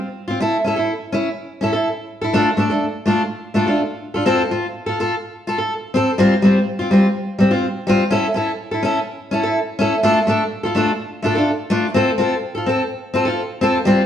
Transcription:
0.28 steel-string acoustic guitar C4 F4
0.40 steel-string acoustic guitar E4 A4, muted steel-string acoustic guitar stroke
0.64 steel-string acoustic guitar C#4 E4 A4
0.76 steel-string acoustic guitar E4 A4
1.12 steel-string acoustic guitar C#4 E4, muted steel-string acoustic guitar stroke
1.61 steel-string acoustic guitar C#4 E4 A4
1.73 steel-string acoustic guitar E4 A4
2.21 steel-string acoustic guitar E4 A4
2.33 steel-string acoustic guitar A3 D4 F4 A4
2.57 steel-string acoustic guitar A3 D4 A4, muted steel-string acoustic guitar stroke
2.70 steel-string acoustic guitar D4 A4, muted steel-string acoustic guitar stroke
3.06 steel-string acoustic guitar A3 D4 F4 A4
3.54 steel-string acoustic guitar A3 D4 F4 A4
3.66 steel-string acoustic guitar D4 F4 A4
4.14 steel-string acoustic guitar D4 F4 A4
4.26 steel-string acoustic guitar C4 F4 A4
4.51 steel-string acoustic guitar F4
4.86 steel-string acoustic guitar F4 A4
5.00 steel-string acoustic guitar F4 A4
5.47 steel-string acoustic guitar F4 A4
5.58 steel-string acoustic guitar A4
5.94 steel-string acoustic guitar C4 A4, muted steel-string acoustic guitar stroke
6.18 steel-string acoustic guitar G3 C4 F4
6.42 steel-string acoustic guitar G3 C4 F4
6.79 steel-string acoustic guitar C4 F4
6.91 steel-string acoustic guitar G3 C4 F4
7.39 steel-string acoustic guitar G3 C4
7.51 steel-string acoustic guitar C4 F4
7.87 steel-string acoustic guitar G3 C4 F4
8.11 steel-string acoustic guitar C#4 E4 A4
8.34 steel-string acoustic guitar C#4 E4 A4
8.71 steel-string acoustic guitar E4 A4
8.83 steel-string acoustic guitar C#4 E4 A4
9.31 steel-string acoustic guitar C#4 E4 A4
9.43 steel-string acoustic guitar E4 A4
9.79 steel-string acoustic guitar C#4 E4 A4
10.03 steel-string acoustic guitar A3 D4 F4 A4
10.27 steel-string acoustic guitar A3 D4 A4, muted steel-string acoustic guitar stroke
10.63 steel-string acoustic guitar F4 A4, muted steel-string acoustic guitar stroke
10.75 steel-string acoustic guitar A3 D4 F4 A4
11.22 steel-string acoustic guitar A3 D4 F4 A4
11.35 steel-string acoustic guitar D4 F4 A4
11.70 steel-string acoustic guitar A3 D4 F4
11.94 steel-string acoustic guitar C4 F4 A4
12.18 steel-string acoustic guitar C4 F4 A4
12.55 steel-string acoustic guitar F4 A4
12.66 steel-string acoustic guitar C4 A4
13.14 steel-string acoustic guitar C4 F4 A4
13.25 steel-string acoustic guitar F4 A4
13.61 steel-string acoustic guitar C4 F4 A4
13.85 steel-string acoustic guitar G3 C4 F4

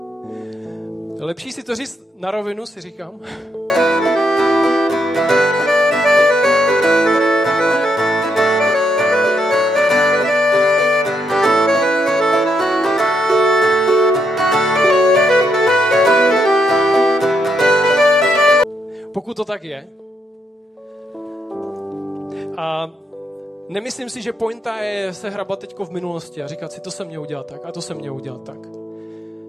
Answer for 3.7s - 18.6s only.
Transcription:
3.74 bouzouki G2 E3 B3 E4, accordion B4
4.01 accordion A4
4.05 bouzouki E3 B3 E4
4.15 accordion G4
4.37 bouzouki G2 E3 B3 E4
4.63 bouzouki E3 B3 E4
4.90 bouzouki G2 E3 B3 E4
5.14 bouzouki G2 E3 B3 E4
5.28 bouzouki G2 D3 B3 D4, accordion B4
5.52 accordion B4
5.60 bouzouki D3 B3 D4
5.67 accordion D5
5.91 bouzouki G2 D3 B3 D4, accordion E5
6.05 accordion D5
6.17 bouzouki D3 B3 D4
6.30 accordion B4
6.43 bouzouki G2 D3 B3 D4, accordion C#5
6.68 bouzouki G2 D3 B3 D4, accordion B4
6.81 bouzouki A2 E3 C#4 E4, accordion B4
7.06 accordion A4
7.13 bouzouki E3 C#4 E4
7.20 accordion A4
7.44 bouzouki A2 E3 C#4 E4, accordion A4
7.59 accordion B4
7.71 bouzouki E3 C#4 E4
7.83 accordion A4
7.97 bouzouki A2 E3 C#4 E4, accordion A4
8.22 bouzouki A2 E3 C#4 E4, accordion E4
8.36 bouzouki A2 F#3 A3 D4, accordion A4
8.60 accordion D5
8.67 bouzouki F#3 A3 D4
8.74 accordion C#5
8.98 bouzouki A2 F#3 A3 D4, accordion D5
9.12 accordion B4
9.24 bouzouki F#3 A3 D4
9.37 accordion A4
9.50 bouzouki A2 F#3 A3 D4, accordion C#5
9.75 bouzouki A2 F#3 A3 D4, accordion D5
9.89 bouzouki G2 D3 B3 D4, accordion D5
10.13 accordion B4
10.20 bouzouki D3 B3 D4, accordion E5
10.27 accordion D5
10.52 bouzouki G2 D3 B3 D4
10.78 bouzouki D3 B3 D4
11.05 bouzouki G2 D3 B3 D4
11.28 bouzouki G2 D3 B3 D4, accordion G4
11.42 bouzouki A2 E3 C#4 E4, accordion A4
11.68 accordion C#5
11.74 bouzouki E3 C#4 E4
11.81 accordion B4
12.06 bouzouki A2 E3 C#4 E4, accordion C#5
12.20 accordion A4
12.33 bouzouki E3 C#4 E4
12.45 accordion E4
12.59 bouzouki A2 E3 C#4 E4, accordion F#4
12.83 bouzouki A2 E3 C#4 E4, accordion G4
12.98 bouzouki A2 D3 A3 F#4, accordion A4
13.29 bouzouki D3 A3 F#4
13.62 bouzouki A2 D3 A3 F#4
13.88 bouzouki D3 A3 F#4
14.14 bouzouki A2 D3 A3 F#4
14.37 bouzouki A2 D3 A3 F#4, mandolin F#4, accordion F#4, fiddle F#4
14.51 bouzouki A2 D3 A3 F#4, mandolin A4, fiddle A4, accordion A4
14.75 mandolin D5, fiddle D5, accordion D5
14.84 bouzouki D3 A3 F#4
14.90 mandolin C#5, fiddle C#5, accordion C#5
15.14 bouzouki A2 D3 A3 F#4, fiddle D5, accordion D5
15.29 mandolin B4, accordion B4, fiddle B4
15.41 bouzouki D3 A3 F#4
15.52 fiddle A4, accordion A4, mandolin A4
15.66 bouzouki A2 D3 A3 F#4, fiddle B4, mandolin B4, accordion B4
15.91 bouzouki A2 D3 A3 F#4, fiddle C#5, accordion C#5, mandolin C#5
16.05 bouzouki G2 E3 B3 E4, fiddle B4, accordion B4, mandolin B4
16.29 fiddle A4, accordion A4, mandolin A4
16.36 bouzouki E3 B3 E4
16.43 fiddle G4, mandolin G4, accordion G4
16.68 bouzouki G2 E3 B3 E4
16.94 bouzouki E3 B3 E4
17.20 bouzouki G2 E3 B3 E4
17.45 bouzouki G2 E3 B3 E4
17.58 bouzouki G2 D3 B3 D4, fiddle B4, mandolin B4, accordion B4
17.83 fiddle B4, mandolin B4, accordion B4
17.90 bouzouki D3 B3 D4
17.97 mandolin D5, fiddle D5, accordion D5
18.21 bouzouki G2 D3 B3 D4, fiddle E5, mandolin E5, accordion E5
18.35 fiddle D5, mandolin D5, accordion D5
18.48 bouzouki D3 B3 D4
18.60 mandolin B4

